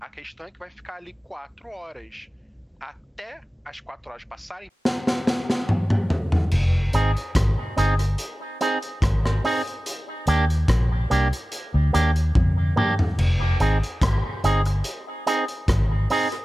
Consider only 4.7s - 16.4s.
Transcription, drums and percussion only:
4.85 snare medium
5.07 snare medium
5.27 snare medium
5.50 snare medium
5.69 mid tom medium
5.90 mid tom medium
6.10 floor tom medium
6.32 floor tom medium
6.51 crash medium
6.93 closed hi-hat medium
7.17 closed hi-hat soft
7.35 kick loud
7.35 cross-stick loud
7.35 closed hi-hat medium
7.78 closed hi-hat medium
7.99 closed hi-hat medium
8.18 closed hi-hat medium
8.61 closed hi-hat medium
8.82 closed hi-hat soft
9.02 kick loud
9.02 cross-stick medium
9.02 closed hi-hat medium
9.26 cross-stick medium
9.45 open hi-hat medium
9.67 closed hi-hat medium
9.86 closed hi-hat medium
10.27 closed hi-hat medium
10.50 closed hi-hat soft
10.68 kick loud
10.68 cross-stick loud
10.68 closed hi-hat medium
11.11 closed hi-hat medium
11.33 closed hi-hat medium
11.52 closed hi-hat medium
11.95 closed hi-hat medium
12.16 closed hi-hat soft
12.35 kick loud
12.35 high tom medium
12.77 mid tom medium
12.99 floor tom medium
13.19 crash medium
13.60 closed hi-hat medium
13.83 closed hi-hat soft
14.02 kick loud
14.02 cross-stick loud
14.02 closed hi-hat medium
14.44 closed hi-hat medium
14.65 closed hi-hat medium
14.84 closed hi-hat medium
15.27 closed hi-hat medium
15.48 closed hi-hat soft
15.68 kick loud
15.68 cross-stick medium
15.68 closed hi-hat medium
16.10 open hi-hat medium
16.32 closed hi-hat medium

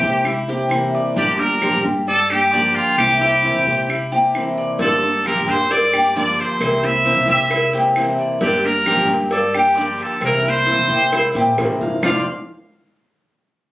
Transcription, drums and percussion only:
0.25 claves medium
0.71 claves medium
1.62 claves medium
2.30 claves medium
2.99 claves medium
3.90 claves medium
4.35 claves medium
4.79 cowbell loud
5.25 cowbell medium
5.25 claves medium
5.48 cowbell medium
5.71 cowbell loud
5.93 claves medium
6.16 cowbell medium
6.39 cowbell medium
6.61 cowbell loud
6.61 claves medium
7.06 cowbell medium
7.28 cowbell medium
7.51 cowbell loud
7.51 claves medium
7.73 cowbell medium
7.96 cowbell medium
7.96 claves medium
8.41 cowbell loud
8.86 cowbell medium
8.86 claves medium
9.08 cowbell medium
9.31 cowbell loud
9.54 claves medium
9.75 cowbell medium
9.99 cowbell medium
10.21 cowbell loud
10.21 claves medium
10.66 cowbell medium
10.90 cowbell medium
11.12 cowbell loud
11.12 claves medium
11.35 cowbell medium
11.58 cowbell medium
11.58 high bongo loud
11.58 claves medium
11.81 low bongo medium
12.03 low bongo loud
12.03 claves loud

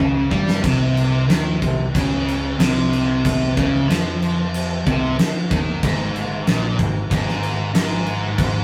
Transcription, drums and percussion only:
0.31 kick medium
0.48 snare medium
0.64 kick loud
0.64 crash medium
0.97 crash medium
1.30 snare loud
1.30 crash medium
1.62 kick medium
1.62 crash medium
1.95 kick loud
1.95 crash medium
2.28 crash medium
2.60 snare loud
2.60 crash medium
2.93 crash medium
3.25 kick loud
3.25 crash loud
3.57 kick loud
3.57 crash medium
3.90 snare loud
3.90 crash medium
4.22 crash medium
4.54 crash medium
4.87 kick loud
4.87 crash medium
5.19 snare loud
5.19 crash medium
5.51 kick loud
5.51 crash medium
5.83 kick loud
5.83 crash medium
6.16 crash medium
6.47 snare loud
6.47 crash medium
6.79 kick medium
6.79 crash medium
7.11 kick loud
7.11 crash medium
7.28 snare soft
7.43 crash medium
7.75 snare loud
7.75 crash medium
8.06 crash medium
8.38 kick loud
8.38 crash medium

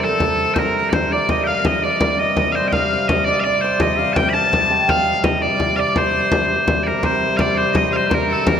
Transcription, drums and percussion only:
0.20 frame drum medium
0.56 frame drum loud
0.93 frame drum loud
1.29 frame drum medium
1.65 frame drum loud
2.01 frame drum loud
2.37 frame drum medium
2.73 frame drum medium
3.09 frame drum loud
3.80 frame drum loud
4.16 frame drum loud
4.53 frame drum medium
4.89 frame drum medium
5.24 frame drum loud
5.60 frame drum medium
5.96 frame drum medium
6.13 frame drum soft
6.32 frame drum loud
6.50 frame drum soft
6.68 frame drum loud
7.03 frame drum medium
7.21 frame drum soft
7.39 frame drum medium
7.75 frame drum medium
7.93 frame drum soft
8.11 frame drum loud
8.29 frame drum soft
8.47 frame drum loud

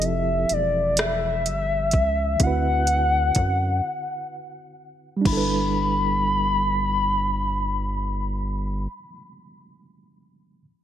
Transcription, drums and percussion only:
0.02 closed hi-hat soft
0.49 closed hi-hat soft
0.97 cross-stick loud
0.97 closed hi-hat medium
1.46 closed hi-hat soft
1.91 kick medium
1.91 closed hi-hat soft
2.40 kick medium
2.40 closed hi-hat medium
2.87 closed hi-hat soft
3.35 kick medium
3.35 closed hi-hat soft
5.25 kick medium
5.25 crash medium

